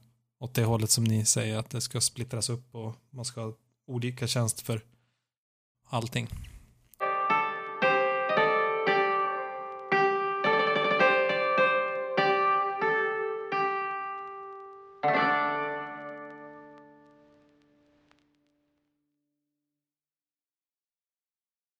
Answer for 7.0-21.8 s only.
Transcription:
7.00 8.88 D3 medium
7.00 7.82 G4 medium
7.00 8.11 A4 medium
7.00 8.35 D5 medium
7.30 9.20 A4 medium
7.82 8.86 G4 medium
7.82 9.36 C5 medium
8.29 8.43 D#5 medium
8.37 10.27 A4 medium
8.37 8.87 D5 medium
8.87 9.91 G4 medium
8.87 9.36 D5 medium
9.36 10.44 C5 medium
9.92 10.99 G4 loud
10.44 12.36 A4 medium
10.44 10.53 D5 loud
10.53 10.59 D5 medium
10.59 10.66 D5 loud
10.67 10.75 D5 medium
10.75 10.84 D5 loud
10.84 10.90 D5 medium
10.90 11.29 D5 medium
10.99 12.17 G4 medium
10.99 11.57 C5 loud
11.29 12.18 D5 loud
11.58 13.29 C5 loud
12.17 13.51 G4 loud
12.17 14.28 D5 loud
12.81 14.72 A4 medium
13.52 15.56 G4 medium
15.03 19.67 D3 medium
15.08 19.72 A3 medium
15.13 19.78 D4 medium
15.13 19.75 D4 medium
15.13 19.77 D5 medium
15.18 19.78 A4 medium
15.22 19.82 D5 medium

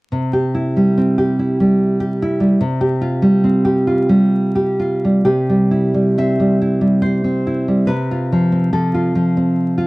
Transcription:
0.12 2.56 C3 soft
0.33 1.17 G4 soft
0.55 1.38 E4 soft
0.77 1.59 G3 soft
0.98 2.20 C4 soft
1.18 1.99 G4 soft
1.39 2.21 E4 soft
1.60 2.39 G3 soft
2.00 2.59 G4 medium
2.22 2.61 E4 medium
2.40 2.60 G3 soft
2.61 5.22 C3 medium
2.81 3.64 G4 medium
3.02 3.86 F4 medium
3.22 4.08 G3 soft
3.44 4.79 C4 soft
3.65 4.54 G4 medium
3.87 4.78 F4 soft
4.09 5.03 G3 soft
4.55 5.24 G4 soft
4.80 5.26 F4 soft
5.05 5.26 G3 soft
5.25 7.85 C3 soft
5.25 6.15 G4 medium
5.49 5.93 G3 soft
5.71 6.60 E4 soft
5.94 6.38 G3 soft
6.18 7.23 C4 soft
6.18 7.00 E5 medium
6.40 6.80 G3 soft
6.62 7.46 E4 soft
6.81 7.67 G3 soft
7.02 7.84 C5 medium
7.24 7.89 C4 soft
7.47 7.89 E4 soft
7.68 7.89 G3 soft
7.87 9.87 C3 soft
7.87 8.70 B4 medium
8.11 8.93 F4 soft
8.32 8.72 F3 soft
8.52 9.36 C4 soft
8.73 9.14 F3 soft
8.73 9.87 A4 medium
8.94 9.77 F4 soft
9.15 9.87 F3 soft
9.37 9.87 C4 soft
9.78 9.87 F4 soft

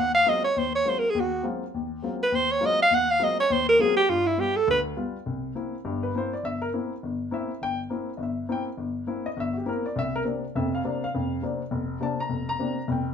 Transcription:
0.00 0.22 D#2 medium
0.00 0.14 F#5 loud
0.15 0.30 F5 loud
0.26 0.45 F#3 medium
0.26 0.45 G#3 soft
0.26 0.45 A#3 soft
0.26 0.45 C4 soft
0.26 0.45 F4 medium
0.26 0.44 D#5 medium
0.44 0.60 C#5 medium
0.56 0.81 D#2 medium
0.56 0.75 C5 medium
0.76 0.91 C#5 loud
0.85 1.04 F#3 medium
0.85 1.04 G#3 soft
0.85 1.04 A#3 soft
0.85 1.04 C4 soft
0.85 1.04 F4 medium
0.89 1.01 C5 medium
0.99 1.12 A#4 medium
1.10 1.22 G#4 medium
1.15 1.39 D#2 medium
1.20 1.46 F#4 medium
1.43 1.62 F#3 medium
1.43 1.62 G#3 medium
1.43 1.63 A#3 medium
1.43 1.62 C4 medium
1.43 1.63 F4 medium
1.74 1.99 D#2 medium
2.02 2.21 F#3 medium
2.02 2.22 G#3 soft
2.02 2.22 A#3 soft
2.02 2.22 C4 soft
2.02 2.22 F4 medium
2.23 2.37 B4 medium
2.32 2.57 D#2 medium
2.32 2.53 C5 medium
2.52 2.68 C#5 medium
2.61 2.80 F#3 medium
2.61 2.80 G#3 medium
2.61 2.80 A#3 medium
2.61 2.80 C4 soft
2.61 2.80 F4 medium
2.66 2.81 D#5 loud
2.83 2.96 F5 loud
2.91 3.16 D#2 medium
2.95 3.13 F#5 medium
3.11 3.25 F5 loud
3.19 3.39 F#3 medium
3.19 3.39 G#3 soft
3.19 3.39 A#3 soft
3.19 3.39 C4 soft
3.19 3.39 F4 medium
3.24 3.40 D#5 medium
3.40 3.54 C#5 medium
3.50 3.75 D#2 medium
3.50 3.68 C5 medium
3.69 3.83 A#4 loud
3.79 3.98 F#3 medium
3.79 3.98 G#3 medium
3.79 3.98 A#3 medium
3.79 3.98 C4 medium
3.79 3.98 F4 medium
3.79 3.96 G#4 medium
3.97 4.11 G4 loud
4.09 4.34 G2 medium
4.09 4.28 F4 medium
4.27 4.42 E4 medium
4.38 4.57 G3 medium
4.38 4.57 B3 soft
4.38 4.57 F4 medium
4.38 4.58 G4 medium
4.56 4.68 A4 medium
4.68 4.92 D2 medium
4.68 4.80 B4 medium
4.97 5.15 G3 medium
4.97 5.16 B3 medium
4.97 5.16 F4 medium
5.26 5.51 C2 medium
5.55 5.74 A#3 medium
5.55 5.74 C4 soft
5.55 5.74 E4 medium
5.85 6.10 G1 medium
5.85 6.10 G2 medium
6.03 6.14 B4 medium
6.15 6.33 A#3 medium
6.15 6.34 C4 medium
6.15 6.34 E4 medium
6.15 6.33 C5 medium
6.33 6.44 D5 medium
6.43 6.69 G1 medium
6.43 6.61 E5 medium
6.62 6.68 A#4 medium
6.73 6.92 A#3 medium
6.73 6.92 C4 soft
6.73 6.92 E4 medium
7.03 7.28 G1 medium
7.31 7.50 A#3 medium
7.31 7.51 C4 medium
7.31 7.51 E4 medium
7.31 7.60 E5 medium
7.62 7.86 G1 medium
7.62 7.79 G5 loud
7.90 8.09 A#3 medium
7.90 8.09 C4 medium
7.90 8.09 E4 medium
8.17 8.44 G1 medium
8.17 8.19 D#5 soft
8.23 8.48 E5 medium
8.49 8.68 A#3 medium
8.49 8.68 C4 medium
8.49 8.68 E4 medium
8.49 8.62 G5 medium
8.77 9.03 G1 medium
9.07 9.26 A#3 medium
9.07 9.26 C4 soft
9.07 9.26 E4 medium
9.26 9.37 D#5 medium
9.37 9.62 G1 medium
9.37 9.56 E5 medium
9.57 9.67 G4 medium
9.66 9.85 A#3 medium
9.66 9.85 C4 medium
9.66 9.85 E4 medium
9.66 9.85 A#4 medium
9.86 9.96 D5 medium
9.96 10.21 C2 medium
9.96 10.14 E5 loud
10.16 10.22 A#4 loud
10.24 10.43 C3 medium
10.24 10.43 A#3 soft
10.24 10.44 C4 soft
10.24 10.44 D4 medium
10.55 10.80 F1 medium
10.55 10.80 F2 medium
10.55 10.72 E5 medium
10.75 11.00 F5 medium
10.84 11.03 C3 medium
10.84 11.03 A#3 medium
10.84 11.03 C4 medium
10.84 11.03 D4 medium
11.04 11.40 F5 medium
11.14 11.39 F1 medium
11.14 11.38 F2 medium
11.42 11.61 C3 medium
11.42 11.61 A#3 soft
11.42 11.61 C4 medium
11.42 11.61 D4 medium
11.42 11.60 D5 medium
11.71 11.96 F1 medium
12.00 12.19 C3 medium
12.00 12.19 A#3 medium
12.00 12.19 C4 medium
12.00 12.19 D4 medium
12.00 12.19 A5 medium
12.20 12.46 A#5 medium
12.29 12.55 F1 medium
12.49 12.86 A#5 medium
12.59 12.78 C3 medium
12.59 12.78 A#3 soft
12.59 12.78 C4 soft
12.59 12.78 D4 medium
12.88 13.13 F1 medium
12.88 13.07 G5 medium

